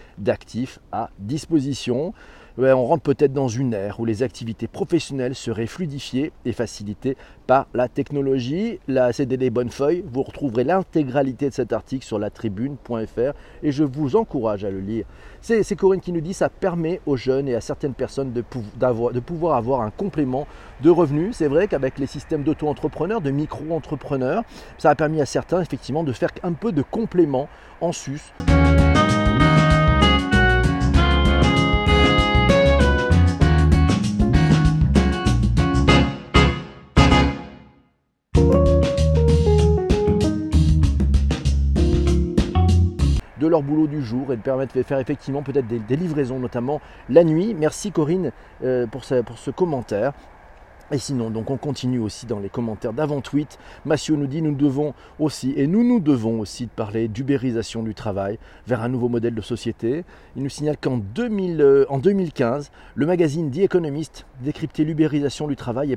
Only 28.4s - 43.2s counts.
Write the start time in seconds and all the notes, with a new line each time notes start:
28.47 C#2 D#2 D#3 G#3 A#3 C#4 F#4, kick, snare, closed hi-hat, low conga, shekere
28.65 snare, closed hi-hat
28.78 A#3 C#4 F#4, kick, snare, closed hi-hat, high conga, shekere
28.95 D#2 G#2 F#3 D#4, snare, closed hi-hat, shekere
29.09 snare, closed hi-hat, shekere
29.26 G#3 C#4 F#4, kick, closed hi-hat
29.39 D#2 D#3 A#3 C#4 D#4 F#4, kick, snare, open hi-hat, low conga, shekere
29.56 D#3 C#4 F#4, snare, closed hi-hat, high conga, shekere
29.70 kick, closed hi-hat, shekere
29.88 C#2, kick
30.00 G#2 F#3 G#3 C#4 F#4 G#4, snare, closed hi-hat, high conga, shekere
30.19 C#4 F#4, closed hi-hat, shekere
30.31 A#1 F#2 D#3 F#4, closed hi-hat, high conga, shekere
30.35 F#4
30.50 closed hi-hat
30.63 C#3 G#3 A#3 C#4 F#4, muted fingered electric bass stroke, closed hi-hat, low conga, shekere
30.81 C#2, shekere
30.94 C#2 F2 C#3 F3 B3 C#4 F4 G#4, kick, snare, closed hi-hat, low conga, shekere
30.99 F4
31.11 closed hi-hat
31.25 F3 B3 C#4 G#4, kick, closed hi-hat, high conga, shekere
31.41 G#2 C#3 F3 G#3 C#4 F4 G#4, snare, closed hi-hat, shekere
31.46 G#4
31.56 closed hi-hat, low conga, shekere
31.73 kick
31.86 C#2 G#2 F3 B3 C#4 G#4, kick, open hi-hat, low conga, shekere
31.91 G#4
32.03 C#3 G#3 C#4 F4, snare, closed hi-hat, high conga, shekere
32.18 muted fingered electric bass stroke, kick, closed hi-hat, shekere
32.35 B1, kick, closed hi-hat
32.49 C#3 F3 B3 C#4 G#4 C#5, snare, closed hi-hat, high conga, shekere
32.65 C#2, snare, closed hi-hat, shekere
32.78 B2 D#3 G#3 C#4 F4 B4, snare, closed hi-hat, high conga, shekere
32.97 snare
33.10 F2 C#3 F3 B3 C#4 G#4, snare, closed hi-hat, low conga, shekere
33.27 closed hi-hat, shekere
33.40 D#2 D#3 G#3 A#3 C#4 F4 F#4, kick, closed hi-hat, low conga, shekere
33.58 closed hi-hat
33.72 C#4 F#4, muted clean electric guitar stroke, kick, closed hi-hat, high conga, shekere
33.89 G#2 F#3, snare, closed hi-hat, shekere
34.03 closed hi-hat, shekere
34.19 G#3 C#4 F4, kick, closed hi-hat, high conga
34.33 D#3 A#3 C#4 F#4, kick, snare, open hi-hat, low conga, shekere
34.49 D#3 C#4 F#4, snare, closed hi-hat, high conga, shekere
34.64 kick, closed hi-hat, shekere
34.81 C#2, kick
34.95 F#3 G#3 A#3 C#4 F4 F#4, snare, closed hi-hat, high conga, shekere
35.12 C#4 F#4, closed hi-hat, shekere
35.26 A#1 D#3, closed hi-hat, high conga, shekere
35.43 closed hi-hat, high conga
35.57 C#3 G#3 C#4 F4 F#4, muted clean electric guitar stroke, muted fingered electric bass stroke, snare, closed hi-hat, high conga, low conga, shekere
35.74 C#2, shekere
35.88 C#2 G#2 B2 C#3 F3 B3 C#4 F4 G#4, kick, snare, high conga, shekere
36.34 C#2 G#2 B2 C#3 F3 B3 C#4 F4 G#4, kick, snare, high conga, shekere
36.97 C#2 G#2 B2 C#3 F3 B3 C#4 F4 G#4, kick, snare, high conga, shekere
37.10 C#2 G#2 B2 C#3 F3 B3 C#4 F4 G#4, kick, snare, high conga, shekere
38.35 D#2 C#3 F#3 C#4 F4 A#4, kick, snare, closed hi-hat, shekere
38.50 D#2 C5, high conga
38.54 C#5
38.66 kick, snare, closed hi-hat, shekere
38.83 D#3, snare, closed hi-hat
38.98 D#2, closed hi-hat, shekere
39.14 A#4, snare
39.28 C#3, snare, open hi-hat, high conga, low conga, shekere
39.45 D#2 G#4
39.58 F3, closed hi-hat, shekere
39.78 F#4
39.90 G#4, kick, snare, closed hi-hat, high conga, shekere
40.07 G#2 F#3, low conga
40.21 D#4, closed hi-hat, high conga, shekere
40.52 D#2 C#3, open hi-hat, high conga, low conga, shekere
40.69 kick, closed hi-hat
40.83 C#2 C#3, kick, closed hi-hat, shekere
41.00 C#2, high conga
41.14 kick, snare, closed hi-hat, shekere
41.31 D#3, snare, closed hi-hat
41.45 C#2, closed hi-hat, shekere
41.76 B3 D#4 F4, snare, open hi-hat, high conga, low conga, shekere
41.93 C#2, kick, snare
42.07 F3, closed hi-hat, shekere
42.38 kick, snare, closed hi-hat, high conga, shekere
42.55 F2 F#4
42.68 closed hi-hat, high conga, shekere
42.99 C#2 C#3, open hi-hat, low conga, shekere
43.16 closed hi-hat